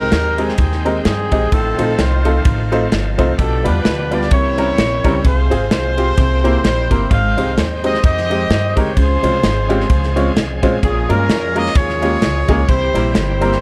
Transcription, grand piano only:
Already playing: G#2
0.38 G#3 C4 D#4 G4 A#4
0.85 G#3 C4 D#4 G4 A#4
1.32 G#3 C4 D#4 G4 D#5
1.52 A2
1.78 A3 C4 D#4 F4 C5
2.25 A3 C4 D#4 F4 A4
2.72 A3 C4 D#4 F4 C5
3.18 A3 C4 D#4 F4 C5
3.38 B2
3.64 G3 B3 D4 F4 B4
4.11 G3 B3 D4 F4 B4
4.31 C3
4.58 G3 C4 C#4 E4 A#4
5.04 G3 C4 C#4 E4 A#4
5.24 C3
5.50 C4 F4 G#4
5.97 C4 F4 G4
6.18 C3
6.44 A#3 C4 E4 G4 C5
6.90 A#3 C4 E4 G4 A#4
7.11 G#2
7.37 G#3 C4 D#4 G4 C5
7.84 G#3 C4 D#4 G4 C5
8.30 G#3 C4 D#4 G4 D#5
8.76 G#3 C4 D#4 G4 A#4
8.96 C#3
9.23 G#3 C4 C#4 F4 C5
9.69 G#3 C4 C#4 F4 G4
10.16 G#3 C4 C#4 F4 C#5
10.63 G#3 C4 C#4 F4 C5
10.83 A#2
11.09 G#3 A#3 C#4 F4 A#4
11.55 G#3 A#3 C#4 F4 A#4
12.02 G#3 A#3 C#4 F4 G4
12.48 G#3 A#3 C#4 F4 G#4
12.69 C3
12.94 G3 A#3 C4 E4 A#4
13.41 G3 A#3 C4 E4 A#4

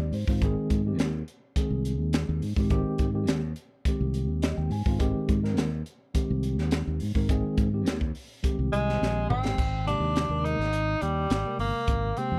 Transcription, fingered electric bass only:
0.00 D#2
0.12 G#2
0.28 G#2
0.41 G#1
0.71 G#2
0.97 D#2
1.70 C2
1.99 D#2
2.29 D#2
2.43 G#2
2.57 G#2
2.70 G#1
2.99 G#2
3.29 D#2
4.00 C2
4.29 D#2
4.58 D#2
4.70 G#2
4.86 G#2
5.00 G#1
5.29 G#2
5.58 D#2
6.30 C2
6.59 D#2
6.87 D#2
7.02 G#2
7.15 G#2
7.29 G#1
7.57 G#2
7.87 D#2
8.59 C2
8.73 C2
9.02 A#1
9.29 G#1
9.58 G#1
10.00 D#2
10.29 D#2
10.59 G#1
11.02 D#2
11.30 G#1
11.59 G1
11.88 G#1
12.32 F2

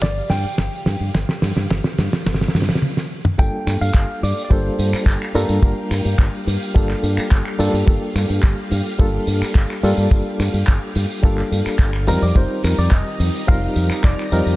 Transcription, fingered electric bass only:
0.02 G1
0.30 G2
0.44 muted fingered electric bass stroke
0.58 G1
0.86 G2
1.01 G2
1.14 G1
1.42 G2
1.57 G2
1.70 G1
1.98 G2
2.27 G1
2.55 G2
2.69 muted fingered electric bass stroke
3.39 G1
3.67 G2
3.81 G2
3.94 G1
4.23 G2
4.51 G1
4.79 G2
4.93 muted fingered electric bass stroke
5.06 G1
5.35 G2
5.49 G2
5.63 G1
5.91 G2
6.05 G2
6.19 G1
6.47 G2
6.76 G1
7.03 G2
7.18 muted fingered electric bass stroke
7.32 G1
7.59 G2
7.74 G2
7.88 G1
8.15 G2
8.30 G2
8.44 G1
8.71 G2
8.99 G1
9.27 G2
9.42 muted fingered electric bass stroke
9.55 G1
9.83 G2
9.98 G2
10.11 G1
10.40 G2
10.54 G2
10.68 G1
10.96 G2
11.23 G1
11.52 G2
11.66 muted fingered electric bass stroke
11.79 G1
12.08 F2
12.22 F2
12.36 F1
12.64 F2
12.78 F2
12.92 F1
13.20 F2
13.49 F1
13.76 F2
13.90 muted fingered electric bass stroke
14.04 F1
14.32 F2
14.46 F2

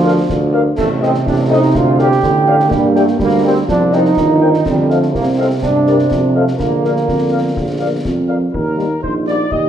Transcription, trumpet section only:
0.04 F5
0.53 F5
1.02 D#5
1.51 D#5
1.99 F5
2.48 F5
2.95 G5
3.45 G5
3.93 G5
4.41 G5
4.90 F5
5.38 F5
5.87 D5
6.35 F5
6.84 F5
7.31 F5
7.79 F5
8.28 F5
8.53 A#4
9.03 C5
9.27 D5
9.51 D#5

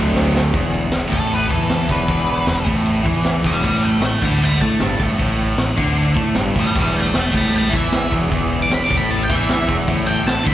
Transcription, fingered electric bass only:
Already playing: D2
0.15 D2
0.54 E1
0.92 E1
1.12 A1
1.51 E2
1.90 E1
2.09 E1
2.48 E1
2.67 A1
3.06 E2
3.45 E1
3.64 A1
4.03 A1
4.22 D2
4.62 A2
4.81 G1
5.00 A1
5.20 A1
5.58 A1
5.78 D2
6.17 A2
6.36 G1
6.56 A1
6.76 E1
7.15 E1
7.35 A1
7.74 E2
8.13 E1
8.32 E1
8.71 E1
8.91 A1
9.30 E2
9.69 E1
9.88 A1
10.26 A1
10.47 D2

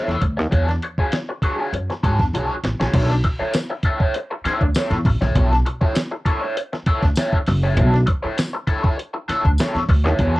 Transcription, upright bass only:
0.08 E2
0.22 D2
0.39 D#2
0.52 E2
0.98 muted upright bass stroke
1.73 F#2
2.03 G#2
2.19 E2
2.33 B1
2.64 A1
2.80 A#1
2.94 B1
3.40 muted upright bass stroke
4.45 muted upright bass stroke
4.61 D2
4.91 E2
5.05 A1
5.22 A#1
5.35 B1
5.81 muted upright bass stroke
6.86 muted upright bass stroke
7.03 D2
7.33 muted upright bass stroke
7.48 F#1
7.77 B1
8.24 muted upright bass stroke
9.29 muted upright bass stroke
9.45 D2
9.75 E2
9.89 D2
10.05 D#2
10.19 E2

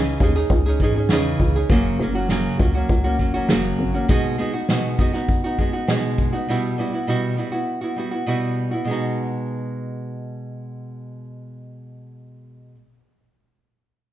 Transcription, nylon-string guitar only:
Already playing: C#3 E3 C#4 D#4 G#4
0.21 E3 C#4 D#4 G#4
0.36 C#4 D#4 G#4
0.66 C#4 D#4 G#4
0.81 E3 C#4 D#4 G#4
0.96 C#4 D#4 G#4
1.11 C#3 E3 C#4 D#4 G#4
1.56 C#4 D#4 G#4
1.70 F#2 C#3 F#3 A#3 C#4 F#4
2.00 F#3 A#3 C#4 F#4
2.15 F#3 A#3 C#4 F#4
2.30 F#2 C#3 F#3 A#3 C#4 F#4
2.59 F#3 A#3 C#4 F#4
2.75 F#3 A#3 C#4 F#4
3.04 F#3 A#3 C#4 F#4
3.19 F#3 A#3 C#4 F#4
3.34 F#3 A#3 C#4 F#4
3.49 F#2 C#3 F#3 A#3 C#4 F#4
3.94 F#3 A#3 C#4 F#4
4.08 B2 G#3 B3 D#4 F#4
4.38 G#3 B3 D#4 F#4
4.53 B3 D#4 F#4
4.69 B2 G#3 B3 D#4 F#4
4.98 G#3 B3 D#4 F#4
5.13 B3 D#4 F#4
5.44 B3 D#4 F#4
5.58 G#3 B3 D#4 F#4
5.73 B3 D#4 F#4
5.87 B2 G#3 B3 D#4 F#4
6.33 B3 D#4 F#4
6.48 B2 G3 B3 E4 F#4
6.78 G3 B3 E4 F#4
6.93 B3 E4 F#4
7.07 B2 G3 B3 E4 F#4
7.37 G3 B3 E4 F#4
7.52 B3 E4 F#4
7.81 B3 E4 F#4
7.96 G3 B3 E4 F#4
8.11 B3 E4 F#4
8.26 B2 G3 B3 E4 F#4
8.71 B3 E4 F#4
8.85 B2 G#3
8.89 B3 D#4 F#4

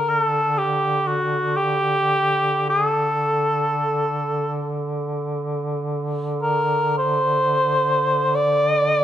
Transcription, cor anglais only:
Already playing: A#4
0.09 A#4
0.22 A4
0.58 G4
1.07 F#4
1.57 G4
2.69 G#4
2.88 A4
6.42 A#4
6.98 C5
8.35 D5

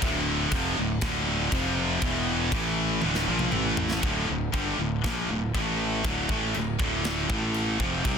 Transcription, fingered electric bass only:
0.02 D1
0.51 F1
0.79 D1
1.02 D1
1.52 F1
2.03 E1
2.52 A1
3.03 D1
3.28 A#1
3.53 A1
4.03 D1
4.29 D1
4.53 G1
4.79 D1
5.04 A#1
5.28 D1
5.55 A1
6.04 D1
6.29 A1
6.54 D1
6.80 D1
7.30 A1
7.79 F1
8.05 C2

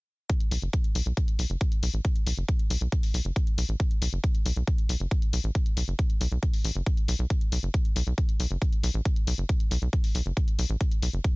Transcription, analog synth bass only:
0.51 B1
0.62 F#1
0.95 B1
1.06 B1
1.39 B1
1.50 F#1
1.83 B1
1.94 A1
2.27 B1
2.38 F#1
2.70 B1
2.81 B1
3.14 B1
3.25 F#1
3.58 B1
3.69 A1
4.02 B1
4.13 F#1
4.46 B1
4.57 B1
4.89 B1
5.00 F#1
5.33 B1
5.44 A1
5.77 B1
5.88 F#1
6.21 B1
6.32 B1
6.65 A1
6.76 F#1
7.08 B1
7.19 B1
7.52 B1
7.63 F#1
7.96 B1
8.07 B1
8.40 B1
8.51 F#1
8.84 B1
8.94 A1
9.27 B1
9.38 F#1
9.71 B1
9.82 B1
10.15 B1
10.26 F#1
10.59 B1
10.70 A1
11.03 B1
11.14 F#1

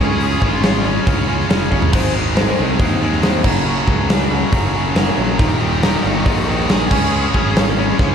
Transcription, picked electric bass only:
0.00 C#2
0.42 G#1
1.07 C#2
1.51 F1
1.72 G1
1.93 G#1
2.59 C2
2.80 D#2
3.45 F#1
3.88 C#2
4.52 F#1
5.18 A#1
5.40 D#1
6.04 G1
6.27 A#1
6.91 C#2
7.35 G#1
7.99 C#2

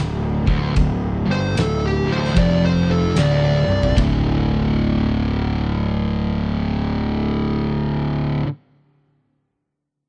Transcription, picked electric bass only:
Already playing: D1
0.48 D1
0.77 D1
1.27 G1
1.57 D1
2.07 D1
2.37 F1
3.16 D1
3.67 C2
3.98 D1

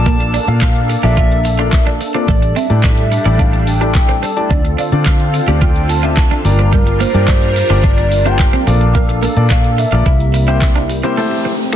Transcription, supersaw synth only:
Already playing: A#3 D4 A4
2.28 G3 D4
4.51 C4
6.45 G3 D4 A#4
8.67 A#3 A4
10.06 C3 G3 E4
11.17 A3 C4 G4

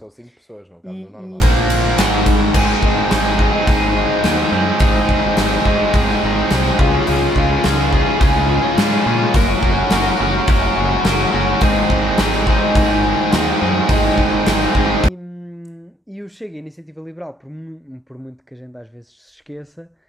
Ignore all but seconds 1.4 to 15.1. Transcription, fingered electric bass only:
1.42 A#1
1.98 G#1
2.55 G#1
2.82 G#1
3.11 G#1
3.67 G#1
4.24 D#2
4.51 F#2
4.81 G#1
5.09 G#1
5.38 G#1
5.65 G#1
5.94 G#1
6.23 G#1
6.51 C2
6.79 C#2
7.08 C#2
7.36 C#2
7.65 C#2
8.21 C#2
8.78 G#2
9.06 A#2
9.35 F#1
9.63 F#1
9.91 F#1
10.20 F#1
10.48 F#1
10.77 F#1
11.05 F#1
11.34 F#1
11.62 G#1
11.90 G#1
12.19 G#1
12.75 G#1
13.33 D#2
13.62 F#2
13.90 G#1
14.18 G#1
14.47 G#1
14.75 G#1
15.04 G#1

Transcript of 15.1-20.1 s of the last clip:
e, hum, e o Chega a Iniciativa Liberal, por, por muito que a gente às vezes se esqueça,